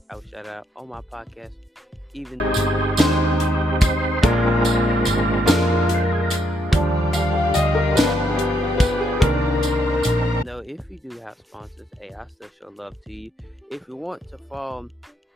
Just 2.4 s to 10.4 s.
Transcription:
Already playing: fingered electric bass G#1, grand piano C3 G#3 D#4 G4 C5, tonewheel organ C4 D#4 G4 G#4
2.54 fingered electric bass G1, closed hi-hat, tambourine
2.97 fingered electric bass D#2, grand piano G#3 D#4 G4 C5, tonewheel organ C4 D#4 G4, snare, closed hi-hat, tambourine
3.40 closed hi-hat
3.80 tonewheel organ C5, kick, closed hi-hat, tambourine
4.22 fingered electric bass A#1, grand piano A#2 G#3 D4 F4 A#4, tonewheel organ G#3 C4 D4 F4 A#4, kick, closed hi-hat
4.65 closed hi-hat, tambourine
5.05 fingered electric bass G#1, closed hi-hat, tambourine
5.46 fingered electric bass F2, grand piano G#3 D4 F4 A#4, tonewheel organ G#3 C4 D4, snare, closed hi-hat, tambourine
5.89 closed hi-hat
5.94 tonewheel organ C5
6.04 tonewheel organ A#4
6.12 tonewheel organ G#4
6.21 tonewheel organ A#4
6.30 closed hi-hat, tambourine
6.71 fingered electric bass D#2, tonewheel organ D3 G3 D4 F4, grand piano F3 G3 D4, string section G4 D5 F5 G5, kick, closed hi-hat
7.13 grand piano F5, closed hi-hat, tambourine
7.54 fingered electric bass D2, grand piano D#5, closed hi-hat, tambourine
7.75 grand piano A#4
7.95 fingered electric bass G1, grand piano F3 B3 D4 B4, tonewheel organ F3 B3 G4, string section B4 D5 G5, snare, closed hi-hat, tambourine
8.29 grand piano G#4
8.37 grand piano G4, closed hi-hat
8.78 grand piano B4, kick, closed hi-hat, tambourine
8.95 grand piano G4
9.00 grand piano G#4
9.20 fingered electric bass C2, grand piano D#3 A#3 D4 A#4, tonewheel organ D#3 C4 A#4, string section A#4 C5 A#5, kick, closed hi-hat
9.63 closed hi-hat, tambourine
10.03 fingered electric bass A#1, closed hi-hat, tambourine

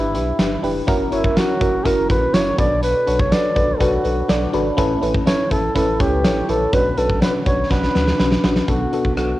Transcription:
Already playing: sub bass G1, fm electric piano G2 D4 E4 G4 B4, flugelhorn E4
0.14 sub bass B1, fm electric piano D4 E4 G4 B4, closed hi-hat
0.39 sub bass G1, fm electric piano D4 E4 G4 B4, snare, closed hi-hat, tambourine
0.62 sub bass F1, fm electric piano D4 E4 G4 B4, open hi-hat
0.87 sub bass F#1, fm electric piano C#4 E4 F#4 A#4, kick, closed hi-hat
1.11 sub bass F#1, fm electric piano C#4 E4 F#4 C#5, flugelhorn E4, closed hi-hat
1.24 kick
1.36 fm electric piano C#4 E4 F#4 A#4, flugelhorn F#4, snare, closed hi-hat, tambourine
1.60 sub bass F#1, fm electric piano C#4 E4 F#4 A#4, kick, closed hi-hat
1.84 sub bass F#1, fm electric piano C#4 E4 F#4 A#4, flugelhorn A#4, kick, closed hi-hat
2.09 sub bass A#1, fm electric piano C#4 E4 F#4 A#4, flugelhorn B4, kick, closed hi-hat
2.33 sub bass F#1, fm electric piano C#4 E4 F#4 C#5, flugelhorn C#5, snare, closed hi-hat, tambourine
2.57 sub bass B1, fm electric piano B2 C#4 F#4 A4 B4, flugelhorn D5, kick, closed hi-hat
2.63 fm electric piano D4
2.83 flugelhorn B4, closed hi-hat
3.07 sub bass B1, fm electric piano D4 F#4 A4 C#5, closed hi-hat
3.19 flugelhorn C#5, kick
3.31 fm electric piano D4 F#4 A4 B4, flugelhorn D5, snare, closed hi-hat, tambourine
3.55 sub bass B1, fm electric piano D4 F#4 A4 B4, kick, closed hi-hat
3.80 sub bass B1, fm electric piano D4 F#4 A4 B4, flugelhorn F#4, kick, closed hi-hat
4.04 sub bass B1, fm electric piano D4 F#4 A4 B4, closed hi-hat
4.28 sub bass B1, fm electric piano D4 F#4 A4 D5, snare, closed hi-hat, tambourine
4.53 sub bass G#1, fm electric piano D4 F#4 A4 B4, closed hi-hat
4.77 sub bass A1, fm electric piano A2 C#4 E4 A4 B4, kick, closed hi-hat
5.02 sub bass A1, fm electric piano C#4 E4 A4 B4, closed hi-hat
5.15 kick
5.26 fm electric piano C#4 E4 A4 B4, flugelhorn C#5, snare, closed hi-hat, tambourine
5.51 sub bass A1, fm electric piano C#4 E4 A4 B4, flugelhorn A4, kick, closed hi-hat
5.75 sub bass A1, fm electric piano C#4 E4 A4 B4, flugelhorn A4, kick, closed hi-hat
5.99 sub bass C#2, fm electric piano C#4 E4 A4 C#5, flugelhorn G4, kick, closed hi-hat
6.24 sub bass A1, fm electric piano C#4 E4 A4 C#5, snare, closed hi-hat, tambourine
6.48 sub bass A#1, fm electric piano C#4 E4 A4 B4, flugelhorn A4, closed hi-hat
6.73 sub bass B1, fm electric piano B2 C#4 D4 F#4 B4, flugelhorn B4, kick, closed hi-hat
6.97 sub bass B1, fm electric piano C#4 D4 F#4 B4, flugelhorn A4, closed hi-hat
7.10 kick
7.21 fm electric piano C#4 D4 F#4 B4, flugelhorn B4, snare, closed hi-hat, tambourine
7.46 sub bass B1, fm electric piano C#4 D4 F#4 B4, flugelhorn C#5, kick, closed hi-hat
7.70 sub bass B1, fm electric piano C#4 D4 F#4 B4, flugelhorn B4, kick, snare
7.83 snare
7.95 sub bass D2, fm electric piano C#4 D4 F#4 B4, snare
8.07 snare
8.19 sub bass B1, fm electric piano C#4 D4 F#4 B4, snare
8.32 snare
8.44 sub bass A#1, fm electric piano C#4 D4 F#4 B4, snare
8.56 snare
8.68 sub bass B1, fm electric piano B2 B3 D4 F#4 A4, flugelhorn F#4, kick, closed hi-hat
8.93 fm electric piano B3 D4 F#4 A4, closed hi-hat
9.05 sub bass B1, kick
9.16 sub bass B1, fm electric piano B3 D4 F#4 A4, flugelhorn F#4, cross-stick, closed hi-hat

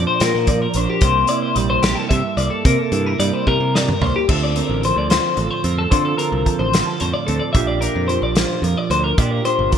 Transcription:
Already playing: clean electric guitar A#2 F3 D4 F4
0.07 clean electric guitar C5
0.20 picked electric bass A#2, clean electric guitar A#4, snare, closed hi-hat
0.35 picked electric bass A#2
0.47 clean electric guitar F3 D5, kick, closed hi-hat
0.62 clean electric guitar A#4
0.74 picked electric bass A#1, clean electric guitar D4 C5, closed hi-hat
0.90 clean electric guitar G4
1.01 picked electric bass C2, clean electric guitar C3 A#3 C5, kick, closed hi-hat
1.27 clean electric guitar E4 D5, closed hi-hat
1.42 clean electric guitar C5
1.56 picked electric bass A#1, clean electric guitar G3 D5, closed hi-hat
1.70 clean electric guitar C5
1.83 picked electric bass A#1, clean electric guitar G4, snare, closed hi-hat
1.95 clean electric guitar A4
2.09 clean electric guitar G2 E5, picked electric bass C3, kick, closed hi-hat
2.37 picked electric bass C2, clean electric guitar A#3 D5, closed hi-hat
2.50 clean electric guitar A4
2.65 picked electric bass C3, clean electric guitar C3 A#3 A#4, kick, closed hi-hat
2.79 clean electric guitar A4
2.92 picked electric bass G2, clean electric guitar E4, closed hi-hat
3.06 clean electric guitar A#4
3.19 picked electric bass G2, clean electric guitar G3 D5, closed hi-hat
3.33 clean electric guitar C5
3.47 picked electric bass C3, clean electric guitar A#4, kick
3.60 picked electric bass C3
3.74 clean electric guitar G2 D5, snare
3.89 clean electric guitar A#4, mid tom
4.01 picked electric bass C2, clean electric guitar A#3 C5, floor tom
4.16 clean electric guitar G4
4.28 picked electric bass D2, clean electric guitar D3 C4 F4 A4 E5, kick, crash
4.43 clean electric guitar D5
4.56 clean electric guitar C4 A#4, closed hi-hat
4.69 picked electric bass A1
4.83 clean electric guitar F3 C5, closed hi-hat
4.96 picked electric bass D2, clean electric guitar D5
5.10 clean electric guitar F4 C5, snare, closed hi-hat
5.37 picked electric bass A1, clean electric guitar A2 A4, closed hi-hat
5.51 clean electric guitar C5
5.64 picked electric bass F2, clean electric guitar C4 A#4, closed hi-hat
5.78 clean electric guitar A4
5.91 clean electric guitar D3 C4 F4 A4 C5, picked electric bass D3, kick, closed hi-hat
6.05 clean electric guitar A4
6.18 clean electric guitar C4 A#4, closed hi-hat
6.32 picked electric bass C2
6.45 clean electric guitar F3 A4, kick, closed hi-hat
6.59 picked electric bass A1, clean electric guitar C5
6.73 clean electric guitar F4, snare, closed hi-hat
6.86 clean electric guitar A4
7.00 picked electric bass F2, clean electric guitar A2 C5, closed hi-hat
7.14 clean electric guitar D5
7.27 picked electric bass D2, clean electric guitar C4 A4, closed hi-hat
7.40 clean electric guitar D5
7.53 picked electric bass A#1, clean electric guitar A#2 D4 F4 G4 E5, kick, closed hi-hat
7.67 clean electric guitar D5
7.81 clean electric guitar D4 A#4, closed hi-hat
7.96 picked electric bass F2
8.08 clean electric guitar F3 C5, closed hi-hat
8.22 picked electric bass A#1, clean electric guitar D5
8.35 clean electric guitar F4 C5, snare, closed hi-hat
8.62 picked electric bass F2, clean electric guitar F3 A#4, closed hi-hat
8.77 clean electric guitar D5
8.90 picked electric bass D2, clean electric guitar D4 C5, closed hi-hat
9.04 clean electric guitar A#4
9.18 picked electric bass A#2, clean electric guitar A#2 D4 F4 G4 D5, kick, closed hi-hat
9.31 clean electric guitar A#4
9.45 clean electric guitar D4 C5, closed hi-hat
9.59 picked electric bass G1
9.72 clean electric guitar F3 A#4, kick, closed hi-hat

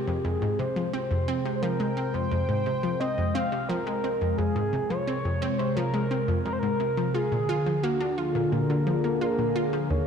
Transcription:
Already playing: analog synth pad C3 G#3 F4 C5, soft synth lead G4
0.07 synth arpeggio sound F2
0.24 synth arpeggio sound F2, soft synth lead G#4, analog synth pad G5
0.42 synth arpeggio sound G#2
0.59 synth arpeggio sound C3, soft synth lead C5
0.76 synth arpeggio sound F3
0.93 synth arpeggio sound C4, soft synth lead C5
1.11 synth arpeggio sound F2
1.28 synth arpeggio sound C4
1.45 synth arpeggio sound C3
1.55 soft synth lead C5
1.62 synth arpeggio sound F3, soft synth lead A#4
1.80 synth arpeggio sound G#3
1.97 synth arpeggio sound C4
2.14 synth arpeggio sound F2, soft synth lead C5
2.32 synth arpeggio sound F2
2.49 synth arpeggio sound G#2
2.66 synth arpeggio sound C3
2.83 synth arpeggio sound F3
3.00 synth arpeggio sound C4, soft synth lead D#5
3.18 synth arpeggio sound F2
3.34 synth arpeggio sound C4, soft synth lead F5
3.52 synth arpeggio sound C3
3.69 synth arpeggio sound F3, soft synth lead A#4
3.87 synth arpeggio sound G#3
4.04 synth arpeggio sound C4
4.21 synth arpeggio sound F2
4.38 synth arpeggio sound F2, soft synth lead G#4
4.56 synth arpeggio sound G#2
4.73 synth arpeggio sound C3
4.89 synth arpeggio sound F3, soft synth lead C#5
5.07 synth arpeggio sound C4
5.25 synth arpeggio sound F2
5.42 synth arpeggio sound C4
5.58 synth arpeggio sound C3, soft synth lead C5
5.76 synth arpeggio sound F3, soft synth lead A#4
5.94 synth arpeggio sound G#3
6.11 synth arpeggio sound C4
6.28 synth arpeggio sound F2
6.45 synth arpeggio sound F2, soft synth lead A#4
6.53 soft synth lead C5
6.59 synth arpeggio sound G#2, soft synth lead A#4
6.80 synth arpeggio sound C3
6.97 synth arpeggio sound F3
7.14 analog synth pad D3, synth arpeggio sound F4, soft synth lead G#4
7.32 synth arpeggio sound A#2
7.49 synth arpeggio sound F4
7.66 synth arpeggio sound F3
7.83 synth arpeggio sound A#3, soft synth lead F#4
7.89 analog synth pad A#3
7.96 analog synth pad F4
8.00 synth arpeggio sound D4
8.18 soft synth lead F4, synth arpeggio sound F4
8.35 synth arpeggio sound A#2, analog synth pad G#4
8.52 synth arpeggio sound A#2, soft synth lead A#4
8.70 synth arpeggio sound D3
8.87 synth arpeggio sound F3
9.04 synth arpeggio sound A#3
9.21 synth arpeggio sound F4, soft synth lead A#4
9.39 synth arpeggio sound A#2
9.56 synth arpeggio sound F4
9.73 synth arpeggio sound F3
9.90 synth arpeggio sound D#2, analog synth pad A#2, soft synth lead C#5

